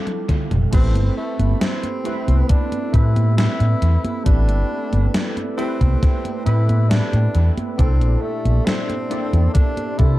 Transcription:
Already playing: synth keys G3 C4 E4 F4 A4, ambient pad A4 G5 D6
0.07 closed hi-hat, high tom
0.29 kick, closed hi-hat, mid tom
0.51 fingered electric bass F1, closed hi-hat, mid tom
0.71 fingered electric bass A1, synth keys A3 C4 E4 G4 B4, ambient pad C4 A4 G5 B5, tenor saxophone C4, kick, closed hi-hat, crash, high conga
0.95 fingered electric bass G1, closed hi-hat, high conga
1.17 tenor saxophone A3
1.39 fingered electric bass G1, closed hi-hat, high conga
1.61 tenor saxophone C4, snare, closed hi-hat, high conga
1.83 closed hi-hat, high conga
2.04 synth keys A3 C4 E4 G4 B4, closed hi-hat
2.28 fingered electric bass C2, closed hi-hat, high conga
2.49 tenor saxophone D4, kick, closed hi-hat, high conga
2.72 closed hi-hat, high conga
2.92 fingered electric bass A2, synth keys A3 C4 E4 G4 B4, tenor saxophone E4, kick, closed hi-hat
3.16 closed hi-hat, high conga
3.37 tenor saxophone E4, snare, closed hi-hat, high conga
3.60 fingered electric bass A2, closed hi-hat, high conga
3.82 fingered electric bass E2, closed hi-hat
4.05 closed hi-hat, high conga
4.24 fingered electric bass A1, synth keys A3 C4 E4 G4 B4, tenor saxophone D4, kick, closed hi-hat, high conga
4.49 fingered electric bass G1, closed hi-hat, high conga
4.93 fingered electric bass G1, closed hi-hat, high conga
5.14 snare, closed hi-hat, high conga
5.37 closed hi-hat, high conga
5.57 synth keys A3 C4 E4 G4 B4, tenor saxophone C4, closed hi-hat
5.81 fingered electric bass C2, kick, closed hi-hat, high conga
6.03 kick, snare, closed hi-hat, high conga
6.25 closed hi-hat, high conga
6.45 fingered electric bass A2, synth keys A3 C4 E4 G4 B4, tenor saxophone E4, closed hi-hat
6.69 closed hi-hat, high conga
6.89 tenor saxophone D4, snare, closed hi-hat, high conga
7.13 fingered electric bass A2, closed hi-hat, high conga
7.35 fingered electric bass E2, closed hi-hat
7.58 closed hi-hat, high conga
7.77 fingered electric bass C2, synth keys A#2 D4 E4 G4 A4, tenor saxophone C4, ambient pad D5 E5, kick, closed hi-hat, high conga
8.01 fingered electric bass A#1, closed hi-hat, high conga
8.22 tenor saxophone A3
8.45 fingered electric bass A#1, closed hi-hat, high conga
8.66 tenor saxophone C4, snare, closed hi-hat, high conga
8.90 closed hi-hat, high conga
9.10 synth keys A#3 D4 E4 G4 A4, closed hi-hat
9.33 fingered electric bass E2, closed hi-hat, high conga
9.54 tenor saxophone D4, ambient pad C6, kick, closed hi-hat, high conga
9.77 closed hi-hat, high conga
9.97 fingered electric bass C3, synth keys A#3 D4 E4 G4 A4, tenor saxophone E4, kick, closed hi-hat

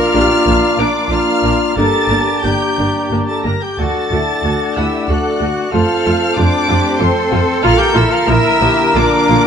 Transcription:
Already playing: french horn section A#3 D4, clarinet F4, cello section A#4, oboe D5, violin section F5 F6, flute A#5
0.14 double bass section A#1, viola section A#3 D4, cello section G4
0.46 double bass section A#1, viola section A#3 D4, cello section F4
0.78 double bass section A#1, viola section A#3 D4, clarinet D4, violin section D5 D6
1.10 double bass section A#1, viola section A#3 D4, french horn section A#3 D4, clarinet F4, oboe D5, violin section F5 F6, flute A#5
1.43 double bass section A#1, viola section A#3 D4
1.77 double bass section G1, viola section A#3 D4, french horn section A#3 D4, cello section G4, clarinet A4, oboe D5, violin section A5 A6, flute A#5
2.10 double bass section G1, viola section A#3 D4
2.43 double bass section G1, french horn section A#3 D4, viola section A#3 D4, clarinet G4, oboe D5, violin section G5 G6, flute A#5
2.77 double bass section G1, viola section A#3 D4
3.11 double bass section G1, viola section A#3 D4
3.27 clarinet A4, violin section A5 A6
3.44 double bass section G1, viola section A#3 D4, clarinet A#4, violin section A#5 A#6
3.61 clarinet G4, violin section G5 G6
3.78 double bass section D2, viola section A3 F#4, french horn section A3 D4, cello section F#4, clarinet A4, oboe D5, flute F#5, violin section A5 A6
4.11 double bass section D2, viola section A3 F#4, cello section E4
4.44 double bass section D2, viola section A3 F#4, cello section F#4
4.76 double bass section D2, viola section A3 F#5, clarinet E4, cello section G4, violin section E5 E6
5.08 double bass section D2, viola section A3 F#4, clarinet F#4, cello section A4, violin section F#5 F#6
5.39 double bass section D2, viola section A3 F#4, cello section F#4
5.71 double bass section F2, french horn section A3 C4, viola section A3 F4, clarinet F4, cello section A4, oboe C5, violin section F5 F6, flute A5
6.05 double bass section F2, viola section A3 F4
6.36 double bass section F2, viola section A3 F4, clarinet D4, cello section F4, violin section D5 D6
6.68 double bass section F2, viola section A3 F4, cello section G4
6.99 double bass section F2, viola section A3 F4, clarinet C4, cello section A4, violin section C5 C6
7.31 double bass section F2, viola section A3 F4
7.62 double bass section A#1, french horn section D3 A#3, viola section A#3 F4, clarinet F4, oboe A#4, violin section F5 F6, flute A#5
7.78 clarinet G4, violin section G5 G6
7.94 double bass section A#1, viola section A#3 F4, clarinet E4, violin section E5 E6
8.11 clarinet F4, violin section F5 F6
8.26 double bass section A#1, viola section F3 A#3, clarinet E4, cello section A#4, violin section E5 E6
8.60 double bass section A#1, viola section F3 A#3, cello section G4
8.94 double bass section A#1, viola section A#3 F4, clarinet D4, cello section F4, violin section D5 D6
9.29 double bass section A#1, viola section A#3 F4

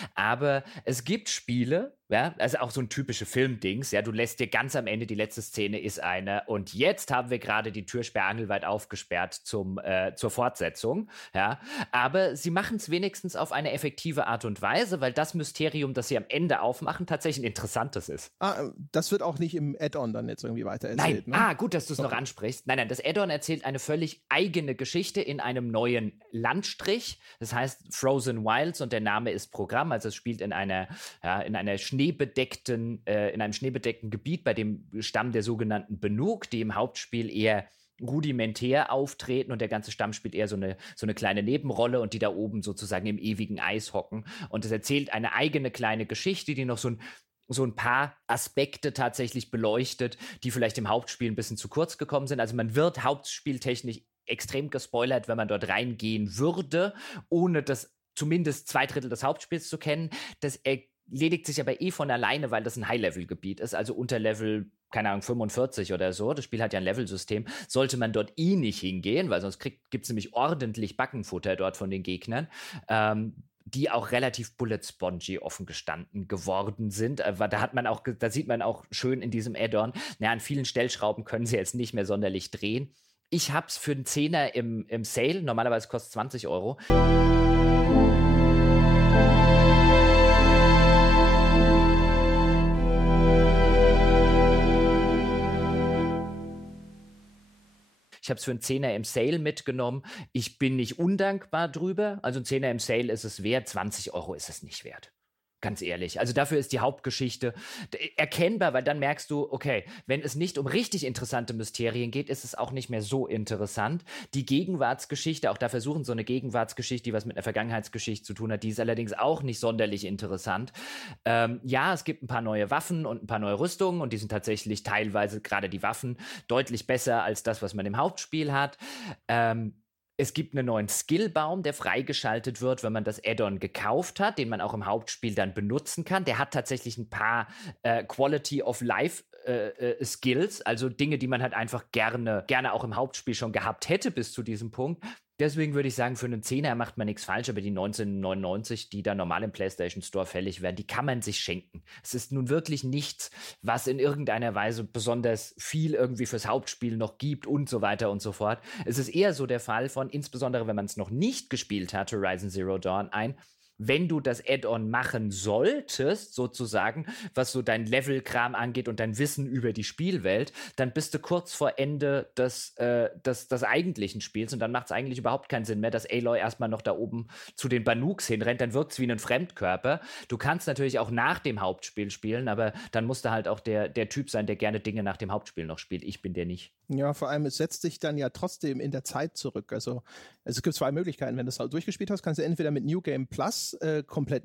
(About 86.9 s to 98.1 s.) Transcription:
Already playing: double bass section E1, sub bass E1, cello section E2, viola section E4, violin section B4 G5, celesta G5 D6 F#6 A6
87.90 double bass section E1, sub bass E1, cello section E2, french horn section A3 C4, viola section E4, violin section C5 A5
89.12 french horn section A3 C4, celesta G6
90.35 french horn section A3 C4
91.54 french horn section A3 C4
91.88 celesta E6
92.77 sub bass E1, double bass section E1, cello section E2, french horn section G3 B3, viola section E4, violin section B4 G5

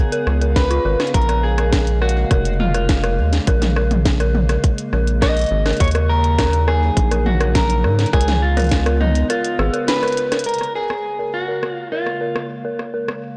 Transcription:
Already playing: ambient pad C#3 G#3 B3 F5, clean electric guitar G#4
0.12 synth bell A#4, closed hi-hat
0.27 analog synth bass C#2, cross-stick
0.41 synth bell A#4, closed hi-hat
0.56 synth bell A#4, clean electric guitar B4, kick, snare, closed hi-hat
0.71 synth bell F4, cross-stick, closed hi-hat
0.85 analog synth bass G#1, synth bell A#4
1.00 cross-stick, snare, closed hi-hat
1.07 closed hi-hat
1.14 analog synth bass A#1, ambient pad A#3, clean electric guitar A#4, kick, closed hi-hat
1.22 closed hi-hat
1.29 synth bell A#4, cross-stick, closed hi-hat
1.43 clean electric guitar G#4
1.58 synth bell A#4, cross-stick, closed hi-hat
1.73 kick, snare, closed hi-hat
1.87 closed hi-hat
2.02 clean electric guitar F#4, synth bell A#4, cross-stick
2.09 closed hi-hat
2.31 analog synth bass F1, synth bell A#4, kick, cross-stick, closed hi-hat
2.45 closed hi-hat
2.60 clean electric guitar F4, mid tom
2.74 synth bell A#4, cross-stick, closed hi-hat
2.89 kick, snare, closed hi-hat
3.04 synth bell A#4, cross-stick, closed hi-hat
3.18 analog synth bass D#2
3.33 snare, closed hi-hat
3.47 analog synth bass A#1, synth bell A#4, kick, cross-stick, closed hi-hat
3.62 snare, closed hi-hat, mid tom
3.76 synth bell A#4, cross-stick
3.91 closed hi-hat, mid tom
4.05 kick, snare, closed hi-hat
4.20 synth bell A#4, cross-stick, closed hi-hat
4.35 mid tom
4.49 synth bell A#4, cross-stick, closed hi-hat
4.64 kick, closed hi-hat
4.78 closed hi-hat
4.93 analog synth bass A#1, synth bell A#4, cross-stick
5.07 closed hi-hat
5.22 synth bell A#4, clean electric guitar D#5, kick, cross-stick, snare, closed hi-hat
5.37 closed hi-hat
5.39 closed hi-hat
5.41 closed hi-hat
5.44 closed hi-hat
5.46 closed hi-hat
5.49 analog synth bass G#1, closed hi-hat
5.66 synth bell A#4, cross-stick, snare, closed hi-hat
5.69 closed hi-hat
5.73 closed hi-hat
5.77 analog synth bass D#2, ambient pad F#3 D#4, kick, closed hi-hat
5.80 clean electric guitar C#5, closed hi-hat
5.84 closed hi-hat
5.88 closed hi-hat
5.91 synth bell A#4, cross-stick, closed hi-hat
5.95 closed hi-hat
6.09 clean electric guitar A#4
6.24 closed hi-hat
6.38 synth bell A#4, kick, cross-stick, snare, closed hi-hat
6.42 cross-stick
6.46 cross-stick
6.50 cross-stick, closed hi-hat
6.68 clean electric guitar G#4, synth bell A#4, cross-stick
6.97 analog synth bass A#1, kick, closed hi-hat
7.11 synth bell A#4, cross-stick, closed hi-hat
7.26 clean electric guitar F#4, mid tom
7.40 synth bell A#4, cross-stick, closed hi-hat
7.55 clean electric guitar A#4, kick, snare, closed hi-hat
7.70 closed hi-hat
7.84 analog synth bass G#2, synth bell A#4, cross-stick
7.99 snare, closed hi-hat
8.06 closed hi-hat
8.13 analog synth bass C#2, ambient pad G#3 B3 F4, clean electric guitar G#4, synth bell A#4, kick, cross-stick, closed hi-hat
8.21 closed hi-hat
8.28 snare, closed hi-hat, mid tom
8.42 clean electric guitar F4
8.57 synth bell A#4, cross-stick, closed hi-hat, mid tom
8.60 closed hi-hat
8.64 closed hi-hat
8.67 closed hi-hat
8.69 snare, closed hi-hat
8.72 kick, closed hi-hat
8.86 synth bell A#4, cross-stick, closed hi-hat
9.01 clean electric guitar D#4, mid tom
9.15 closed hi-hat
9.30 clean electric guitar F4, synth bell A#4, cross-stick, closed hi-hat
9.45 closed hi-hat
9.59 analog synth bass G#1, synth bell G#4, cross-stick
9.73 synth bell A#4, closed hi-hat
9.88 clean electric guitar B4, snare, closed hi-hat
10.03 synth bell A#4, cross-stick, closed hi-hat
10.08 closed hi-hat
10.12 closed hi-hat
10.17 closed hi-hat
10.32 synth bell A#4, cross-stick, snare, closed hi-hat
10.39 closed hi-hat
10.44 ambient pad C#3 G#3 A#3 F5, synth bell A#4, clean electric guitar A#4, closed hi-hat
10.49 closed hi-hat
10.54 closed hi-hat
10.59 cross-stick, closed hi-hat
10.63 closed hi-hat
10.75 clean electric guitar G#4, synth bell A#4
10.90 cross-stick
11.19 synth bell A#4
11.34 clean electric guitar F#4
11.48 synth bell A#4
11.63 cross-stick
11.73 clean electric guitar F4
11.92 clean electric guitar F4, synth bell A#4
12.07 cross-stick
12.21 synth bell A#4
12.36 cross-stick
12.65 synth bell A#4
12.79 cross-stick
12.94 synth bell A#4
13.08 cross-stick

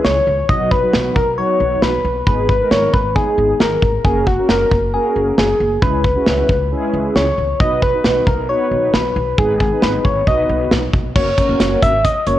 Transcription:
Already playing: analog polysynth G#3 C#4 E4 G#4
0.05 upright bass C#2, soft synth lead C#5, snare
0.27 upright bass C#2
0.49 upright bass B1, analog polysynth F#3 B3 D#4 F#4, soft synth lead D#5, kick
0.71 soft synth lead B4, kick
0.82 analog polysynth F#3 B3 D#4 F#4
0.93 upright bass B1, snare
1.16 upright bass B1, soft synth lead A#4, kick
1.38 analog polysynth F#3 B3 D#4 F#4, soft synth lead C#5
1.60 upright bass B1
1.82 upright bass B1, soft synth lead B4, snare
2.05 upright bass B1
2.27 upright bass G#1, analog polysynth G#3 B3 D#4 G#4, soft synth lead B4, kick
2.49 soft synth lead B4, kick
2.60 analog polysynth G#3 B3 D#4 A#4
2.71 upright bass G#1, soft synth lead C#5, snare
2.93 upright bass G#1, soft synth lead B4, kick
3.16 analog polysynth G#3 B3 D#4 G#4, soft synth lead G#4, kick
3.38 upright bass G#1
3.60 upright bass G#1, soft synth lead A#4, snare
3.82 upright bass G#1, kick
4.05 upright bass F#1, analog polysynth A#3 C#4 F#4 A#4, soft synth lead G#4, kick
4.27 soft synth lead F#4, kick
4.38 analog polysynth A#3 C#4 F#4 A#4
4.49 upright bass F#1, soft synth lead A#4, snare
4.71 upright bass F#1, kick
4.94 analog polysynth A#3 C#4 F#4 A#4, soft synth lead G#4
5.16 upright bass F#1
5.38 upright bass F#1, soft synth lead G#4, snare
5.60 upright bass F#1
5.82 upright bass C#2, analog polysynth G#3 C#4 E4 G#4, soft synth lead B4, kick
6.05 kick
6.16 analog polysynth G#3 C#4 E4 F#4
6.27 upright bass C#2, snare
6.49 upright bass C#2, kick
6.71 analog polysynth G#3 C#4 E4 G#4
6.94 upright bass C#2
7.16 upright bass C#2, soft synth lead C#5, snare
7.38 upright bass C#2
7.60 upright bass B1, analog polysynth B3 D#4 F#4 B4, soft synth lead D#5, kick
7.82 soft synth lead B4, kick
7.94 analog polysynth B3 D#4 F#4 B4
8.05 upright bass B1, snare
8.27 upright bass B1, soft synth lead A#4, kick
8.49 analog polysynth B3 D#4 F#4 B4, soft synth lead C#5
8.71 upright bass B1
8.94 upright bass B1, soft synth lead B4, snare
9.16 upright bass B1
9.38 upright bass G#1, analog polysynth B3 D#4 G#4 B4, soft synth lead G#4, kick
9.60 soft synth lead G#4, kick
9.71 analog polysynth B3 D#4 G#4 B4
9.82 upright bass G#1, soft synth lead B4, snare
10.05 upright bass G#1, soft synth lead C#5, kick
10.27 upright bass B1, analog polysynth B3 D#4 F#4 B4, soft synth lead D#5, kick
10.49 upright bass B1
10.71 upright bass B1, snare
10.94 upright bass B1, kick
11.16 upright bass F#1, analog polysynth A#3 C#4 F#4 A#4, soft synth lead C#5, kick, crash
11.38 analog polysynth A#3 C#4 F#4 A#4, kick, closed hi-hat
11.49 upright bass F#1
11.60 upright bass F#1, snare, closed hi-hat
11.82 upright bass G#1, soft synth lead E5, kick, closed hi-hat
12.05 soft synth lead D#5, kick, closed hi-hat
12.27 upright bass F#1, analog polysynth A#3 C#4 F#4 A#4, soft synth lead C#5, closed hi-hat

